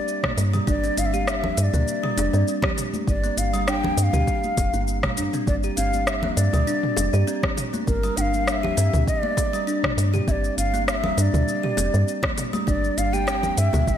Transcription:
Already playing: D5
0.08 cabasa
0.23 A#3, kick, cross-stick, mid tom, high conga
0.38 G2, open hi-hat, cabasa
0.53 G3, mid tom, cabasa
0.67 G1 D4 D5, kick, cabasa
0.84 C4, cabasa
0.98 G1 F5, open hi-hat, cabasa
1.06 E5
1.14 G4 F5, high conga, cabasa
1.28 E5, cross-stick, cabasa
1.44 low conga
1.57 G2 E5, open hi-hat, cabasa
1.63 D5
1.74 D2 A#3, mid tom, cabasa
1.88 cabasa
2.03 G3, mid tom
2.17 F1 D4, open hi-hat, high bongo, high conga, cabasa
2.33 G2 C4, cabasa
2.48 cabasa
2.62 G4, kick, cross-stick, low conga
2.78 mid tom, open hi-hat, high bongo, cabasa
2.94 high conga, cabasa
3.07 G1 D5, kick, cabasa
3.24 A#3, cabasa
3.37 G1 F5, open hi-hat, cabasa
3.54 G3, high conga, cabasa
3.68 D4 G5, cross-stick, cabasa
3.84 C4, low conga
3.97 G2 G5, open hi-hat, cabasa
4.03 F5
4.13 D2 G4, mid tom, high bongo, cabasa
4.28 kick, cabasa
4.44 high conga, cabasa
4.57 F1, kick, open hi-hat, high bongo, cabasa
4.74 G1 A#3, high conga, cabasa
4.88 cabasa
5.03 G3, kick, cross-stick, mid tom, high conga
5.17 G2 D4, open hi-hat, cabasa
5.33 C4, mid tom, cabasa
5.47 G1 D5, kick, cabasa
5.63 G4, cabasa
5.77 G1 C4 F5, open hi-hat, cabasa
5.93 high conga, cabasa
6.07 E5, cross-stick, cabasa
6.23 A#3, low conga
6.36 G2 D5, open hi-hat, cabasa
6.53 D2 G3, mid tom, cabasa
6.67 D4, cabasa
6.83 mid tom
6.97 F1, open hi-hat, high bongo, high conga, cabasa
7.13 G2 G4, cabasa
7.27 C4, cabasa
7.43 kick, cross-stick, low conga
7.57 mid tom, open hi-hat, high bongo, cabasa
7.74 A#3, high conga, cabasa
7.87 G1 A#4, kick, cabasa
8.03 G3, cabasa
8.17 G1 D4 F5 G5, open hi-hat, cabasa
8.33 high conga, cabasa
8.47 F5, cross-stick, cabasa
8.52 E5
8.63 G4, low conga
8.77 G2 C4, open hi-hat, cabasa
8.93 D2, mid tom, high bongo, cabasa
9.07 D5, kick, cabasa
9.23 A#3, high conga
9.37 kick, open hi-hat, high bongo, cabasa
9.53 G3, high conga, cabasa
9.67 D4, cabasa
9.84 kick, cross-stick, mid tom, high conga
9.98 G2, open hi-hat, cabasa
10.14 G4, mid tom, cabasa
10.28 G1 C4 D5 E5, kick, cabasa
10.44 cabasa
10.58 G1 F5, open hi-hat, cabasa
10.74 A#3, high conga, cabasa
10.87 F5, cross-stick, cabasa
10.92 E5
11.04 G3, low conga
11.17 G2 D4 E5, open hi-hat, cabasa
11.22 D5
11.34 D2, mid tom, cabasa
11.48 cabasa
11.63 G4, mid tom
11.77 F1 C4, open hi-hat, high bongo, high conga, cabasa
11.94 G2, cabasa
12.08 cabasa
12.23 A#3, kick, cross-stick, low conga
12.38 mid tom, open hi-hat, high bongo, cabasa
12.53 G3, high conga, cabasa
12.67 G1 D4 D5, kick, cabasa
12.84 cabasa
12.98 G1 F5, open hi-hat, cabasa
13.13 G4 G5, high conga, cabasa
13.27 C4, cross-stick, cabasa
13.43 low conga, cabasa
13.57 G2 E5, open hi-hat, high conga, cabasa
13.73 D2 A#3, mid tom, high bongo, cabasa
13.87 G1 D5, kick, cabasa

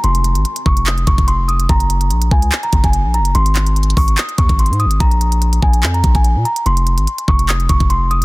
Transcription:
0.04 F1 C6, closed hi-hat
0.15 closed hi-hat
0.24 closed hi-hat
0.35 G#1, closed hi-hat
0.45 closed hi-hat
0.56 closed hi-hat
0.66 F1 C#6, kick
0.77 closed hi-hat
0.86 D#6, clap, closed hi-hat
0.98 closed hi-hat
1.07 F1 C#6, kick, closed hi-hat
1.18 F1, kick, closed hi-hat
1.28 C6, closed hi-hat
1.48 D#6, closed hi-hat
1.60 closed hi-hat
1.69 F#1 A#5, kick, closed hi-hat
1.80 closed hi-hat
1.90 closed hi-hat
2.01 closed hi-hat
2.11 A#1, closed hi-hat
2.22 closed hi-hat
2.31 C#2 G#5, kick
2.42 closed hi-hat
2.52 clap, closed hi-hat
2.63 A#5, closed hi-hat
2.73 F#1, kick, closed hi-hat
2.84 F#1 G#5, kick, closed hi-hat
2.93 closed hi-hat
3.04 A#1
3.14 A#5, closed hi-hat
3.20 F#1
3.25 closed hi-hat
3.35 G#1 C6, closed hi-hat
3.46 closed hi-hat
3.56 clap, closed hi-hat
3.67 closed hi-hat
3.76 closed hi-hat
3.83 closed hi-hat
3.90 closed hi-hat
3.97 G#1 C#6, kick, open hi-hat
4.08 closed hi-hat
4.18 D#6, clap, closed hi-hat
4.29 closed hi-hat
4.38 D#2 C#6, kick, closed hi-hat
4.49 G#1, kick, closed hi-hat
4.59 C6, closed hi-hat
4.66 closed hi-hat
4.70 G#2, closed hi-hat
4.80 D#6, closed hi-hat
4.85 G#1
4.91 closed hi-hat
5.00 A#1 A#5, kick, closed hi-hat
5.11 closed hi-hat
5.21 closed hi-hat
5.32 closed hi-hat
5.42 closed hi-hat
5.53 closed hi-hat
5.62 A#1 G#5, kick
5.73 closed hi-hat
5.83 F2, clap, closed hi-hat
5.94 A#5, closed hi-hat
6.04 A#1, kick, closed hi-hat
6.15 A#1 G#5, kick, closed hi-hat
6.24 closed hi-hat
6.36 A#2
6.45 A#5, closed hi-hat
6.56 closed hi-hat
6.66 F1 C6, closed hi-hat
6.77 closed hi-hat
6.87 closed hi-hat
6.98 G#1, closed hi-hat
7.07 closed hi-hat
7.18 closed hi-hat
7.28 F1 C#6, kick
7.39 closed hi-hat
7.49 D#6, clap, closed hi-hat
7.60 closed hi-hat
7.69 F1 C#6, kick, closed hi-hat
7.80 F1, kick, closed hi-hat
7.90 C6, closed hi-hat
8.11 D#6, closed hi-hat

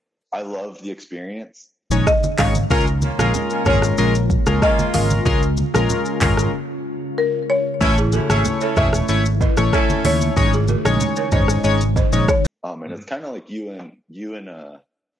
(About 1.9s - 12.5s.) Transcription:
Already playing: C#3 D#3 G#3 D#4 C#5
1.91 A#1 G#3 C#4 D#4 C#5, shaker
2.07 D#5, kick, cross-stick, shaker
2.23 high conga, shaker
2.38 G#1 G#3 C#4 D#4 C#5 F5, kick, cross-stick, clap, open hi-hat, high conga, low conga, shaker
2.55 high conga, shaker
2.70 C#2 G#3 A#3 C#4 F4 A#4, kick, low conga, shaker
2.87 shaker
3.02 A#3 C#4 F4, high conga, shaker
3.19 A#1 G#3 C#4 F4 G#4 A#4, cross-stick, high conga, shaker
3.34 low conga, shaker
3.50 C#4 F4 A#4, shaker
3.66 G#1 G#3 C#4 F4 G#4 A#4 C#5, kick, cross-stick, mid tom, high conga, shaker
3.82 cross-stick, shaker
3.98 A#1 G#3 C#4 F4 A#4, shaker
4.15 shaker
4.30 kick, shaker
4.46 C#2 G#3 C#4 F4 A#4, cross-stick, shaker
4.62 A#3 C#4 F4 D#5, kick, cross-stick, shaker
4.79 high conga, shaker
4.94 G#1 G#3 C#4 F4 A#4 F5, open hi-hat, high conga, low conga, shaker
5.10 high conga, shaker
5.25 C#2 G#3 C#4 F4 A#4, kick, low conga, shaker
5.42 shaker
5.57 high conga, shaker
5.74 A#1 G#3 C#4 F4 A#4, cross-stick, high conga, shaker
5.89 low conga, shaker
6.05 shaker
6.21 G#1 G#3 C#4 F4 A#4, kick, clap, mid tom, open hi-hat, high conga, shaker
6.37 cross-stick, shaker
7.18 A#4
7.50 C#5
7.81 A1 C#3 A3 C#4 E4 A4 C#5, kick, low conga, shaker
7.98 E4 G#4, shaker
8.12 A3 C#4 E4 F#4 A4, high conga, shaker
8.29 G#1 A3 C#4 E4 G#4 C#5, cross-stick, high conga, shaker
8.45 low conga, shaker
8.61 C#4 E4 A4 C#5, shaker
8.77 E1 A3 C#4 E4 G#4 B4 C#5 D#5 E5, kick, cross-stick, mid tom, high conga, shaker
8.93 cross-stick, shaker
9.08 G#1 A3 C#4 E4 C#5, shaker
9.26 shaker
9.41 B4 D#5, kick, shaker
9.57 A1 A3 C#4 E4 C#5, cross-stick, shaker
9.73 C#4 E4 A4 C#5, kick, cross-stick, shaker
9.90 high conga, shaker
10.04 D#2 A3 C#4 E4 C#5 E5, open hi-hat, high conga, low conga, shaker
10.21 high conga, shaker
10.36 G#1 D#3 G#3 C#4 D#4 C#5, kick, low conga, shaker
10.53 F4 G#4, shaker
10.68 F#4 A#4, high conga, shaker
10.85 A#1 G#3 C#4 D#4 C#5, cross-stick, high conga, shaker
11.00 low conga, shaker
11.16 A#4 C#5, shaker
11.32 G#1 G#3 C#4 D#4 C5 C#5 D#5, kick, mid tom, high conga, shaker
11.48 cross-stick, shaker
11.64 G#1 G#3 C#4 D#4 C#5, shaker
11.81 shaker
11.96 C5 D#5, kick, shaker
12.13 A#1 G#3 C#4 D#4 C#5, shaker
12.28 C#5, kick, cross-stick, shaker

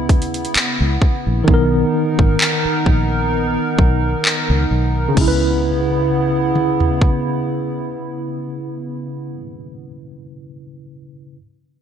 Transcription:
Already playing: C#3 B3 C#4 E4 B4
0.09 D#2, kick, closed hi-hat
0.22 closed hi-hat
0.34 closed hi-hat
0.45 closed hi-hat
0.55 muted fingered electric bass stroke, clap, closed hi-hat
0.80 C#2
1.02 kick
1.27 A#1
1.44 B1 D#3 B3 D#4 A#4, kick
1.50 D#4 A#4
2.19 G#1, kick
2.41 clap
2.65 muted fingered electric bass stroke
2.86 A#1, kick
3.79 B1, kick
4.25 clap
4.50 C#2
4.71 B1
5.08 C#3
5.15 C#2 C#3 B3 C#4 E4, kick, crash
5.21 E4
5.28 B4
6.55 mid tom
6.80 floor tom
7.02 kick

